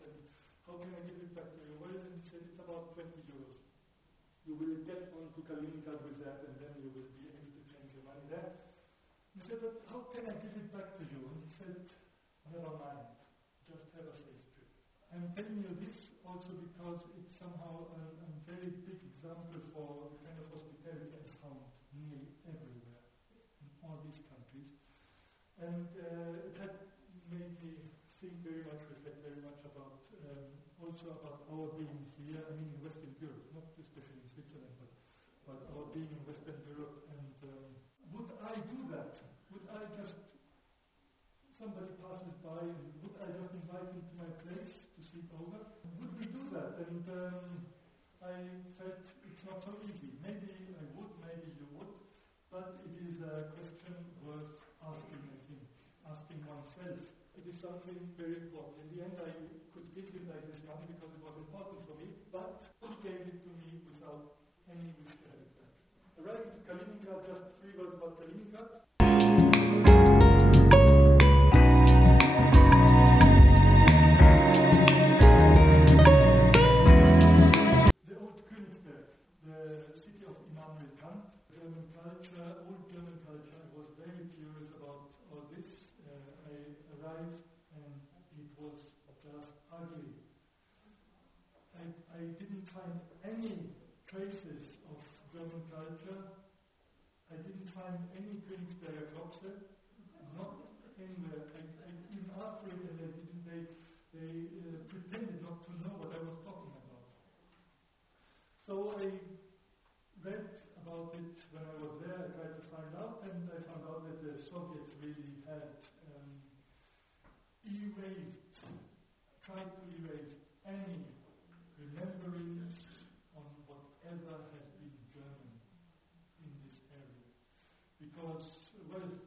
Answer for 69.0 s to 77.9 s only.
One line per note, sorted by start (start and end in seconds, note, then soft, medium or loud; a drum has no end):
69.00 71.51 A#2 medium
69.00 69.82 G#3 medium
69.00 71.50 G#3 medium
69.00 69.82 C#4 medium
69.00 69.83 F4 medium
69.00 69.83 F#4 medium
69.00 69.84 A#4 loud
69.20 open hi-hat medium
69.20 shaker medium
69.38 high conga medium
69.38 shaker soft
69.54 finger snap medium
69.54 shaker soft
69.72 shaker soft
69.84 70.01 F#2 loud
69.84 71.49 G#3 medium
69.84 71.49 C#4 medium
69.84 71.49 F4 medium
69.84 71.50 F#4 medium
69.84 70.18 G#4 medium
69.84 71.50 A#4 loud
69.84 kick loud
69.84 open hi-hat medium
69.84 shaker medium
70.04 70.86 F#1 medium
70.04 shaker soft
70.20 70.72 A#4 loud
70.20 kick medium
70.20 shaker soft
70.39 shaker soft
70.53 open hi-hat medium
70.53 high conga medium
70.53 low conga medium
70.53 shaker medium
70.71 71.17 C#5 loud
70.71 low woodblock medium
70.71 shaker soft
70.86 71.48 C#2 loud
70.86 shaker soft
71.20 73.17 B4 loud
71.20 finger snap medium
71.20 open hi-hat medium
71.20 shaker medium
71.39 shaker soft
71.52 72.15 B1 medium
71.52 77.90 C#3 medium
71.52 72.49 B3 loud
71.52 74.17 B3 medium
71.52 72.49 C#4 medium
71.52 76.82 D#4 medium
71.52 72.50 D#4 medium
71.52 72.50 F#4 medium
71.52 72.51 B4 loud
71.52 76.83 A#5 medium
71.52 kick loud
71.52 shaker soft
71.87 open hi-hat medium
71.87 shaker medium
72.06 high conga medium
72.06 shaker soft
72.20 finger snap medium
72.20 shaker soft
72.39 low conga medium
72.39 shaker soft
72.52 72.68 F#1 medium
72.52 74.16 B3 medium
72.52 74.16 C#4 medium
72.52 74.17 D#4 medium
72.52 74.17 F#4 medium
72.52 74.18 B4 loud
72.52 kick loud
72.52 open hi-hat medium
72.52 shaker medium
72.72 73.15 B1 medium
72.72 low woodblock medium
72.72 shaker soft
72.88 shaker soft
73.06 shaker soft
73.20 73.82 F#1 medium
73.20 open hi-hat medium
73.20 high conga medium
73.20 low woodblock medium
73.20 shaker medium
73.39 kick loud
73.39 shaker soft
73.55 shaker soft
73.87 74.14 D#2 medium
73.87 finger snap medium
73.87 open hi-hat medium
73.87 shaker medium
74.07 shaker soft
74.19 74.35 D#2 loud
74.19 75.16 F#3 medium
74.19 77.90 F#3 medium
74.19 75.16 C#4 medium
74.19 75.17 D#4 medium
74.19 75.17 F4 medium
74.19 75.17 A#4 loud
74.19 kick loud
74.19 shaker soft
74.54 open hi-hat medium
74.54 shaker medium
74.72 high conga medium
74.72 shaker soft
74.88 finger snap medium
74.88 shaker soft
75.07 shaker soft
75.19 75.35 A#1 loud
75.19 76.83 F#3 medium
75.19 76.83 C#4 medium
75.19 76.83 D#4 medium
75.19 76.84 F4 medium
75.19 75.56 G#4 medium
75.19 76.84 A#4 loud
75.19 kick loud
75.19 open hi-hat medium
75.19 shaker medium
75.38 76.20 D#2 medium
75.38 shaker soft
75.54 75.98 A#4 loud
75.54 kick medium
75.54 shaker soft
75.73 shaker soft
75.87 open hi-hat medium
75.87 high conga medium
75.87 low conga medium
75.87 shaker medium
75.99 76.06 D#5 medium
76.05 76.55 C#5 loud
76.05 low woodblock medium
76.05 shaker soft
76.20 76.82 A#1 loud
76.20 shaker soft
76.54 77.90 B4 loud
76.54 finger snap medium
76.54 open hi-hat medium
76.54 shaker medium
76.73 shaker soft
76.86 77.49 E2 loud
76.86 77.83 G#3 loud
76.86 77.90 G#3 medium
76.86 77.83 C#4 medium
76.86 77.83 E4 medium
76.86 77.90 E4 loud
76.86 77.84 F#4 medium
76.86 77.84 B4 loud
76.86 kick loud
76.86 shaker soft
77.21 open hi-hat medium
77.21 shaker medium
77.39 high conga medium
77.39 shaker soft
77.54 finger snap medium
77.54 shaker soft
77.72 low conga medium
77.72 shaker soft
77.86 77.90 E1 loud
77.86 77.90 G#3 medium
77.86 77.90 C#4 medium
77.86 77.90 E4 medium
77.86 kick loud
77.86 open hi-hat medium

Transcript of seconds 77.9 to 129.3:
The old Königsberg, the city of Immanuel Kant, German culture, old German culture. I was very curious about all this. Uh, I arrived and it was just ugly. I, I didn't find any traces of German culture. I didn't find any Königsberger Klopse, not in the, I, I even for it and they didn't, they, they uh, pretended not to know what I was talking about. So I read about it when I was there, I tried to find out, and I found out that the Soviets really had um, erased, tried to erase any remembrance on whatever has been German in this area. Because, well,